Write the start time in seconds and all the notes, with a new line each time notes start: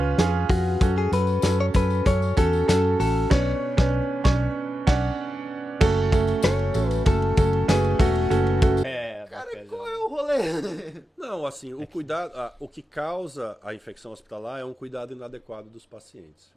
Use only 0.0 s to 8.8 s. Already playing: C#2 C#4 F4 G#4 B4
0.18 F2 C#4 F4 G#4, snare, closed hi-hat
0.49 F2 C#4 F4 F#4 G#4, kick, open hi-hat
0.81 F#2 C#4 F#4 A4, kick, closed hi-hat, tambourine
0.98 G#4
1.12 F#2 C#4 F#4 A4 B4, closed hi-hat, tambourine
1.27 tambourine
1.42 F#2 C#4 F#4 A4, snare, closed hi-hat, tambourine
1.60 C#5
1.74 F#2 C#4 F#4 A4 B4, kick, closed hi-hat, tambourine
1.90 tambourine
2.05 F#2 C#4 F#4 A4 C#5, kick, closed hi-hat, tambourine
2.22 tambourine
2.37 E2 C#4 F#4 A4, kick, closed hi-hat, tambourine
2.53 tambourine
2.68 F#2 C#4 F#4 A4, snare, closed hi-hat, tambourine
3.00 A1 C#4 F#4 A4, open hi-hat, tambourine
3.30 B1 B2 C#4 D4 B4 C#5, kick, snare, crash
3.77 B1 C#4 D4 B4, kick, snare
4.24 B1 C#4 D4 C#6, kick, snare
4.87 B1 C#4 D4 F#5, kick, snare, crash
5.81 F#1 A3 C#4 F#4 A4, kick, crash, tambourine
6.12 A3 C#4 F#4 A4, kick, ride, tambourine
6.27 ride, tambourine
6.43 F#1 A3 C#4 F#4 A4 C#5, snare, ride, tambourine
6.59 ride
6.74 A1 A3 C#4 F#4 A4, ride, tambourine
6.88 B4, ride, tambourine
7.05 F#1 A3 C#4 F#4 A4, kick, ride, tambourine
7.22 ride
7.37 F#1 A3 C#4 F#4 A4, kick, ride, tambourine
7.53 ride
7.68 F#1 A3 C#4 F#4 G#4 B4, snare, ride, tambourine
7.84 ride
7.99 E1 A3 C#4 F#4 A4, kick, open hi-hat, ride, tambourine
8.15 ride
8.30 F#1 A3 C#4 F#4 A4, hi-hat pedal, ride, tambourine
8.47 ride
8.62 A3 C#4 F#4 A4, kick, ride, tambourine
8.77 ride, tambourine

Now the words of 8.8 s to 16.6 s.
É, a Cara, bactéria qual é o rolê? Não, assim, o cuidado, a- o que causa a infecção hospitalar é um cuidado inadequado dos pacientes.